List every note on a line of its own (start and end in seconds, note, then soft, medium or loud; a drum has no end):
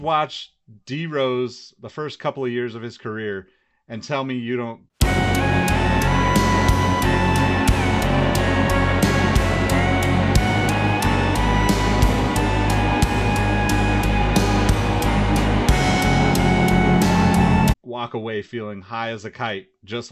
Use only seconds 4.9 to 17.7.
5.01 5.57 F#1 medium
5.01 5.68 F#2 medium
5.01 5.68 C#3 medium
5.01 5.34 F#3 medium
5.01 5.35 A3 medium
5.01 5.36 C#4 medium
5.01 5.36 F#4 loud
5.01 kick loud
5.01 ride medium
5.05 5.42 F#5 loud
5.35 5.67 C#3 medium
5.35 5.53 F#3 medium
5.35 5.52 A3 medium
5.35 5.52 C#4 medium
5.35 5.51 F#4 medium
5.35 ride medium
5.40 5.77 G#5 medium
5.51 5.69 F#3 medium
5.51 5.70 A3 medium
5.51 5.70 C#4 medium
5.51 5.70 F#4 medium
5.68 5.97 E1 medium
5.68 7.01 F#2 medium
5.68 6.36 C#3 medium
5.68 6.01 F#3 medium
5.68 6.01 A3 medium
5.68 6.02 C#4 medium
5.68 6.03 F#4 medium
5.68 ride medium
5.75 6.09 A5 loud
5.84 6.02 F#3 medium
5.84 6.03 A3 medium
5.84 6.03 C#4 medium
6.01 6.30 F#1 medium
6.01 6.20 F#3 medium
6.01 6.18 A3 medium
6.01 6.18 C#4 medium
6.01 6.18 F#4 medium
6.01 muted overdriven electric guitar stroke soft
6.01 ride medium
6.07 7.06 B5 loud
6.19 6.53 F#3 medium
6.19 6.52 A3 medium
6.19 6.51 C#4 medium
6.19 6.51 F#4 medium
6.34 6.91 F#1 medium
6.34 8.02 A3 medium
6.34 snare loud
6.34 ride medium
6.51 6.66 F#3 medium
6.51 6.67 A3 medium
6.51 6.67 C#4 medium
6.51 6.69 F#4 medium
6.66 7.02 F#3 medium
6.66 7.02 A3 medium
6.66 7.01 C#4 medium
6.66 7.03 F#4 medium
6.66 kick medium
6.66 ride medium
7.01 7.58 F#1 medium
7.01 7.52 F#2 medium
7.01 7.53 C#3 medium
7.01 7.19 F#3 medium
7.01 7.17 A3 loud
7.01 7.17 C#4 loud
7.01 7.17 F#4 loud
7.01 7.71 A5 loud
7.01 ride medium
7.17 7.33 F#3 medium
7.17 7.33 A3 medium
7.17 7.33 C#4 medium
7.17 7.34 F#4 medium
7.33 7.68 C#3 medium
7.33 7.52 F#3 medium
7.33 7.51 A3 medium
7.33 7.50 C#4 medium
7.33 7.50 F#4 medium
7.33 snare soft
7.33 ride medium
7.50 7.68 F#3 medium
7.50 7.67 A3 medium
7.50 7.68 C#4 medium
7.50 7.69 F#4 medium
7.67 7.96 F#1 medium
7.67 8.33 F#2 medium
7.67 8.33 C#3 medium
7.67 8.01 F#3 medium
7.67 8.00 A3 medium
7.67 8.01 C#4 loud
7.67 8.02 F#4 loud
7.67 kick loud
7.67 ride medium
7.72 8.06 F#5 medium
8.01 8.30 F#1 medium
8.01 8.36 C#3 medium
8.01 8.19 F#3 medium
8.01 8.17 A3 medium
8.01 8.17 C#4 medium
8.01 8.17 F#4 medium
8.01 8.39 D5 medium
8.01 ride medium
8.17 8.34 F#3 medium
8.17 8.33 A3 medium
8.17 8.34 C#4 medium
8.17 8.36 F#4 medium
8.34 8.63 F#1 medium
8.34 9.02 F#2 medium
8.34 9.02 C#3 medium
8.34 8.68 F#3 medium
8.34 8.68 A3 medium
8.34 8.68 C#4 medium
8.34 8.69 F#4 loud
8.34 9.03 C#5 medium
8.34 ride medium
8.39 8.54 A3 loud
8.39 8.52 C#4 loud
8.53 8.70 F#3 medium
8.53 8.69 A3 medium
8.53 8.69 C#4 medium
8.69 8.97 F#1 medium
8.69 8.85 F#3 medium
8.69 8.84 A3 medium
8.69 8.84 C#4 medium
8.69 8.83 F#4 medium
8.69 muted overdriven electric guitar stroke soft
8.69 ride medium
8.84 9.19 F#3 medium
8.84 9.18 A3 medium
8.84 9.18 C#4 medium
8.84 9.18 F#4 medium
9.03 9.30 F#1 medium
9.03 10.36 A3 medium
9.03 9.34 C#5 medium
9.03 snare loud
9.03 ride medium
9.18 9.33 F#3 medium
9.18 9.34 A3 medium
9.18 9.33 C#4 medium
9.18 9.35 F#4 medium
9.34 9.63 F#1 medium
9.34 9.69 F#3 medium
9.34 9.69 A3 medium
9.34 9.69 C#4 medium
9.34 9.70 F#4 medium
9.34 9.72 E5 medium
9.34 kick medium
9.34 ride medium
9.69 10.35 F#1 medium
9.69 10.19 F#2 medium
9.69 10.20 C#3 medium
9.69 9.87 F#3 medium
9.69 9.85 A3 loud
9.69 9.85 C#4 medium
9.69 9.85 F#4 loud
9.69 10.20 F#5 medium
9.69 ride medium
9.85 10.03 F#3 medium
9.85 10.03 A3 medium
9.85 10.04 C#4 medium
9.85 10.05 F#4 medium
10.02 10.34 C#3 medium
10.02 10.21 F#3 medium
10.02 10.19 A3 medium
10.02 10.19 C#4 medium
10.02 10.19 F#4 medium
10.02 ride medium
10.19 10.36 F#3 medium
10.19 10.35 A3 medium
10.19 10.35 C#4 medium
10.19 10.36 F#4 medium
10.35 10.91 G#1 medium
10.35 11.02 G#2 medium
10.35 11.02 D#3 medium
10.35 10.69 F#3 medium
10.35 10.68 G#3 medium
10.35 10.69 B3 loud
10.35 10.69 D#4 loud
10.35 10.71 G#4 loud
10.35 10.70 F#5 loud
10.35 kick loud
10.35 ride medium
10.69 11.01 D#3 medium
10.69 11.02 F#3 medium
10.69 10.89 G#3 medium
10.69 10.87 B3 medium
10.69 10.87 D#4 medium
10.69 10.86 G#4 medium
10.69 11.01 G#5 loud
10.69 ride medium
10.87 11.03 G#3 medium
10.87 11.04 B3 medium
10.87 11.03 D#4 medium
10.87 11.05 G#4 medium
11.00 12.37 G#2 medium
11.00 11.70 D#3 medium
11.00 12.02 F#3 medium
11.00 11.35 G#3 medium
11.00 11.36 A5 medium
11.00 ride medium
11.04 11.31 F#1 medium
11.04 11.36 B3 medium
11.04 11.36 D#4 loud
11.04 11.37 G#4 loud
11.18 11.37 G#3 medium
11.18 11.37 B3 medium
11.18 11.36 D#4 medium
11.35 11.64 G#1 medium
11.35 11.54 G#3 medium
11.35 11.53 B3 medium
11.35 11.52 D#4 medium
11.35 11.52 G#4 medium
11.35 12.09 B5 loud
11.35 muted overdriven electric guitar stroke soft
11.35 ride medium
11.53 11.87 G#3 medium
11.53 11.87 B3 medium
11.53 11.86 D#4 medium
11.53 11.86 G#4 medium
11.69 12.24 G#1 medium
11.69 13.36 B3 medium
11.69 snare loud
11.69 ride medium
11.87 12.02 G#3 medium
11.87 12.02 B3 medium
11.87 12.03 D#4 medium
11.87 12.03 G#4 medium
12.02 12.34 F#3 medium
12.02 12.37 G#3 medium
12.02 12.37 B3 medium
12.02 12.37 D#4 medium
12.02 12.37 G#4 medium
12.02 kick medium
12.02 ride medium
12.35 12.91 G#1 medium
12.35 12.87 G#2 medium
12.35 12.87 D#3 medium
12.35 12.68 F#3 medium
12.35 12.54 G#3 medium
12.35 12.54 B3 medium
12.35 12.53 D#4 loud
12.35 12.52 G#4 loud
12.35 12.69 A5 medium
12.35 ride medium
12.54 12.68 G#3 medium
12.54 12.68 B3 medium
12.54 12.70 D#4 medium
12.54 12.70 G#4 medium
12.68 13.01 D#3 medium
12.68 13.01 F#3 medium
12.68 12.87 G#3 medium
12.68 12.87 B3 medium
12.68 12.87 D#4 medium
12.68 12.86 G#4 medium
12.68 15.02 G#5 medium
12.68 snare soft
12.68 ride medium
12.87 13.03 G#3 medium
12.87 13.03 B3 medium
12.87 13.04 D#4 medium
12.87 13.04 G#4 medium
13.02 13.30 G#1 loud
13.02 13.68 G#2 loud
13.02 13.69 D#3 medium
13.02 13.36 F#3 medium
13.02 13.34 G#3 medium
13.02 13.35 B3 medium
13.02 13.35 D#4 medium
13.02 13.36 G#4 medium
13.02 kick loud
13.02 ride medium
13.35 13.64 G#1 medium
13.35 13.68 D#3 medium
13.35 13.69 F#3 medium
13.35 13.54 G#3 medium
13.35 13.54 B3 medium
13.35 13.53 D#4 medium
13.35 13.52 G#4 medium
13.35 ride medium
13.53 13.69 G#3 medium
13.53 13.69 B3 medium
13.53 13.70 D#4 medium
13.53 13.70 G#4 medium
13.69 13.98 G#1 medium
13.69 14.36 G#2 medium
13.69 14.37 D#3 medium
13.69 14.69 F#3 medium
13.69 14.02 G#3 medium
13.69 14.02 B3 medium
13.69 14.03 D#4 loud
13.69 14.04 G#4 medium
13.69 ride medium
13.86 14.03 G#3 medium
13.86 14.03 B3 medium
13.86 14.03 D#4 medium
14.03 14.31 G#1 medium
14.03 14.21 G#3 medium
14.03 14.21 B3 medium
14.03 14.20 D#4 medium
14.03 14.19 G#4 medium
14.03 muted overdriven electric guitar stroke soft
14.03 ride medium
14.20 14.56 G#3 medium
14.20 14.54 B3 medium
14.20 14.55 D#4 medium
14.20 14.54 G#4 medium
14.36 14.64 G#1 medium
14.36 15.70 B3 medium
14.36 snare loud
14.36 ride medium
14.55 14.70 G#3 medium
14.55 14.71 B3 medium
14.55 14.71 D#4 medium
14.55 14.72 G#4 medium
14.69 14.97 G#1 medium
14.69 15.02 F#3 medium
14.69 15.04 G#3 medium
14.69 15.04 B3 medium
14.69 15.04 D#4 medium
14.69 kick medium
14.69 ride medium
14.73 15.04 G#4 medium
15.02 15.58 G#1 medium
15.02 15.53 G#2 medium
15.02 15.53 D#3 medium
15.02 15.35 F#3 medium
15.02 15.20 G#3 medium
15.02 15.20 B3 medium
15.02 15.18 D#4 medium
15.02 15.18 G#4 loud
15.02 ride medium
15.19 15.35 G#3 medium
15.19 15.35 B3 medium
15.19 15.36 D#4 medium
15.19 15.37 G#4 medium
15.35 15.67 D#3 medium
15.35 15.68 F#3 medium
15.35 15.53 G#3 medium
15.35 15.53 B3 medium
15.35 15.53 D#4 medium
15.35 15.52 G#4 medium
15.35 snare soft
15.35 ride medium
15.53 15.68 G#3 medium
15.53 15.68 B3 medium
15.53 15.68 D#4 medium
15.53 15.68 G#4 medium
15.68 15.93 F#1 medium
15.68 17.01 F#2 medium
15.68 16.36 C#3 loud
15.68 16.03 F#3 medium
15.68 16.03 A3 medium
15.68 16.02 C#4 medium
15.68 16.01 A4 loud
15.68 16.33 F#5 medium
15.68 kick loud
15.68 crash medium
16.01 16.28 F#1 medium
16.01 16.35 F#3 medium
16.01 16.35 A3 medium
16.01 16.35 C#4 medium
16.01 16.36 A4 medium
16.01 ride medium
16.35 16.61 F#1 medium
16.35 17.02 F#3 medium
16.35 17.01 A3 medium
16.35 17.02 C#4 medium
16.35 17.02 A4 medium
16.35 17.04 F#5 loud
16.35 ride medium
16.68 16.94 F#1 medium
16.68 17.74 A3 medium
16.68 ride medium
17.01 17.27 F#1 medium
17.01 17.74 F#2 medium
17.01 17.74 C#3 medium
17.01 17.67 F#3 medium
17.01 17.66 A3 medium
17.01 17.68 C#4 medium
17.01 17.68 A4 loud
17.01 17.36 A5 medium
17.01 snare loud
17.01 ride medium
17.34 17.60 E1 medium
17.34 17.74 F#3 medium
17.34 17.74 A5 medium
17.34 ride medium
17.67 17.74 F#1 medium
17.67 17.74 F#3 medium
17.67 17.74 A3 medium
17.67 17.74 C#4 medium
17.67 17.74 A4 medium
17.67 kick medium
17.67 ride medium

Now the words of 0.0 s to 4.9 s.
watch D Rose the first couple of years of his career and tell me you don't